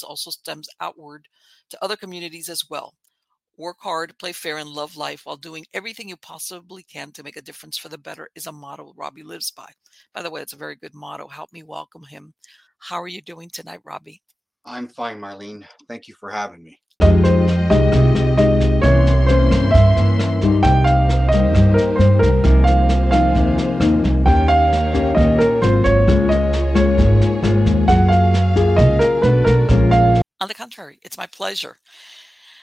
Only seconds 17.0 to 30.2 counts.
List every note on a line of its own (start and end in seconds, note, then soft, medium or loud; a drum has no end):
17.01 17.66 F2 medium
17.01 17.90 F3 soft
17.01 17.47 G#3 medium
17.01 18.82 G#3 medium
17.01 17.47 D#4 soft
17.01 18.82 F4 medium
17.01 17.48 G4 medium
17.01 18.83 G4 medium
17.01 17.07 D#5 medium
17.01 18.83 D#5 medium
17.01 kick medium
17.01 cross-stick medium
17.01 snare soft
17.24 17.71 C5 medium
17.24 snare soft
17.48 snare soft
17.70 17.91 C2 medium
17.70 18.35 G#3 medium
17.70 18.35 D#4 medium
17.70 18.35 G4 medium
17.70 18.34 D#5 medium
17.70 kick soft
17.70 snare soft
17.92 18.14 C2 medium
17.92 18.81 C3 soft
17.92 kick soft
17.92 cross-stick medium
17.92 snare soft
18.15 18.79 C2 medium
18.15 snare soft
18.38 18.80 G#3 medium
18.38 18.80 D#4 soft
18.38 18.80 G4 medium
18.38 18.85 D#5 medium
18.38 snare soft
18.60 kick soft
18.60 snare soft
18.81 19.47 C2 medium
18.81 19.72 C3 medium
18.81 19.13 E3 soft
18.81 20.62 A#3 medium
18.81 19.13 A#3 soft
18.81 20.62 C#4 medium
18.81 19.13 C#4 medium
18.81 20.62 E4 medium
18.81 19.29 C#5 medium
18.81 20.62 C6 medium
18.81 kick medium
18.81 cross-stick medium
18.81 snare soft
19.06 snare soft
19.27 19.74 E3 medium
19.27 19.74 A#3 soft
19.27 19.74 C5 medium
19.27 snare soft
19.31 19.75 C#4 medium
19.51 19.72 G2 medium
19.51 kick soft
19.51 cross-stick soft
19.51 snare soft
19.71 19.95 G2 medium
19.71 20.63 G2 soft
19.71 20.36 E5 medium
19.71 kick medium
19.71 snare soft
19.97 20.61 G2 medium
19.97 20.39 E3 medium
19.97 20.39 A#3 medium
19.97 20.40 C#4 medium
19.97 snare soft
20.19 cross-stick medium
20.19 snare soft
20.41 21.08 G3 medium
20.41 21.09 A#3 soft
20.41 21.09 D#4 medium
20.41 kick soft
20.41 snare soft
20.63 21.55 C2 medium
20.63 21.53 C3 soft
20.63 29.20 A#3 medium
20.63 22.44 D#4 medium
20.63 22.44 G4 medium
20.63 22.44 C5 medium
20.63 20.85 G5 medium
20.63 kick medium
20.63 cross-stick medium
20.63 snare soft
20.84 21.28 F5 medium
20.84 snare soft
21.09 snare soft
21.28 21.97 G3 soft
21.28 21.77 D#5 medium
21.28 kick soft
21.28 snare soft
21.33 21.97 A#3 medium
21.33 21.97 D#4 medium
21.53 22.43 G2 soft
21.53 21.76 G2 medium
21.53 kick medium
21.53 cross-stick medium
21.53 snare soft
21.74 21.97 A#4 medium
21.74 snare soft
21.96 22.21 G2 medium
21.96 22.29 G3 soft
21.96 22.21 C5 medium
21.96 snare soft
22.00 22.29 A#3 soft
22.00 22.29 D#4 medium
22.19 22.44 C2 medium
22.19 22.63 A#4 medium
22.19 kick soft
22.19 snare soft
22.44 23.35 C2 medium
22.44 23.33 C3 medium
22.44 22.90 F3 soft
22.44 22.90 A#3 soft
22.44 22.90 D#4 medium
22.44 24.25 F4 medium
22.44 24.25 G#4 medium
22.44 24.25 C5 medium
22.44 kick soft
22.44 cross-stick medium
22.44 snare soft
22.64 23.09 F5 medium
22.64 snare soft
22.89 snare soft
23.11 23.77 F3 medium
23.11 23.77 A#3 medium
23.11 23.78 D#4 medium
23.11 23.99 F5 medium
23.11 kick soft
23.11 cross-stick soft
23.11 snare soft
23.35 23.57 D#2 medium
23.35 24.24 C3 medium
23.35 kick medium
23.35 snare soft
23.58 snare soft
23.80 24.02 D#2 medium
23.80 24.23 F3 soft
23.80 24.23 A#3 soft
23.80 24.23 D#4 medium
23.80 cross-stick medium
23.80 snare soft
24.04 24.25 C2 medium
24.04 kick soft
24.04 snare soft
24.26 25.13 D#2 medium
24.26 25.14 D#3 soft
24.26 24.71 A#3 soft
24.26 24.72 C#4 soft
24.26 25.61 D#4 medium
24.26 24.72 G4 medium
24.26 25.61 G4 medium
24.26 25.61 C#5 medium
24.26 24.49 G5 medium
24.26 kick medium
24.26 cross-stick medium
24.26 snare soft
24.48 25.13 F5 loud
24.48 snare soft
24.73 snare soft
24.93 25.58 A#3 medium
24.93 25.58 C#4 medium
24.93 25.58 G4 medium
24.93 kick soft
24.93 snare soft
25.15 25.38 D#2 medium
25.15 25.59 A#2 medium
25.15 25.37 D#5 medium
25.15 kick medium
25.15 cross-stick medium
25.15 snare soft
25.38 25.60 A#4 medium
25.38 snare soft
25.61 25.83 G#1 medium
25.61 26.04 F#3 soft
25.61 26.04 C4 soft
25.61 27.85 F4 medium
25.61 26.04 F4 medium
25.61 25.83 C5 medium
25.61 26.07 C5 medium
25.61 snare soft
25.84 26.06 G#1 medium
25.84 26.31 C#5 medium
25.84 kick soft
25.84 snare soft
26.07 26.99 C#2 medium
26.07 26.95 C#3 soft
26.07 26.53 G#3 soft
26.07 26.53 A#3 soft
26.07 26.53 F4 medium
26.07 29.21 G#4 medium
26.07 27.86 C#5 medium
26.07 kick medium
26.07 cross-stick medium
26.07 snare soft
26.29 26.71 D#5 medium
26.29 snare soft
26.53 snare soft
26.74 27.39 G#3 medium
26.74 27.39 A#3 medium
26.74 27.39 F4 medium
26.74 27.61 C#5 medium
26.74 kick soft
26.74 cross-stick medium
26.74 snare soft
26.98 27.19 G#1 medium
26.98 27.86 G#2 medium
26.98 kick medium
26.98 snare soft
27.21 snare soft
27.42 27.64 G#1 medium
27.42 27.84 G#3 soft
27.42 27.84 A#3 soft
27.42 27.85 F4 medium
27.42 cross-stick medium
27.42 snare soft
27.66 27.87 D#2 medium
27.66 kick soft
27.66 snare soft
27.87 28.80 F#2 medium
27.87 28.76 F#3 soft
27.87 29.22 F#3 medium
27.87 28.33 A#3 soft
27.87 28.33 F4 soft
27.87 28.33 G#4 medium
27.87 29.23 F5 medium
27.87 28.11 F#5 medium
27.87 kick medium
27.87 cross-stick medium
27.87 snare soft
28.08 28.73 F5 medium
28.08 snare soft
28.34 snare soft
28.55 29.20 A#3 medium
28.55 29.20 F4 medium
28.55 29.20 G#4 medium
28.55 kick soft
28.55 snare soft
28.76 28.99 C#2 medium
28.76 29.22 C#3 soft
28.76 29.01 D#5 medium
28.76 kick medium
28.76 cross-stick medium
28.76 snare soft
28.99 29.21 A#4 medium
28.99 snare soft
29.22 29.44 B1 medium
29.22 29.66 A3 soft
29.22 29.68 B3 medium
29.22 29.66 D4 soft
29.22 29.68 F#4 medium
29.22 29.66 F#4 soft
29.22 29.68 A4 medium
29.22 29.46 B4 medium
29.22 29.68 D5 medium
29.22 snare soft
29.45 29.67 B1 medium
29.45 29.92 A#4 medium
29.45 kick soft
29.45 snare soft
29.68 30.22 A#1 medium
29.68 30.22 A#2 soft
29.68 30.22 G#3 soft
29.68 30.22 A#3 medium
29.68 30.22 C#4 medium
29.68 30.22 F4 medium
29.68 30.22 A#4 medium
29.68 30.22 C#5 medium
29.68 kick medium
29.68 cross-stick medium
29.68 snare soft
29.91 30.22 F5 medium
29.91 snare soft
30.15 snare soft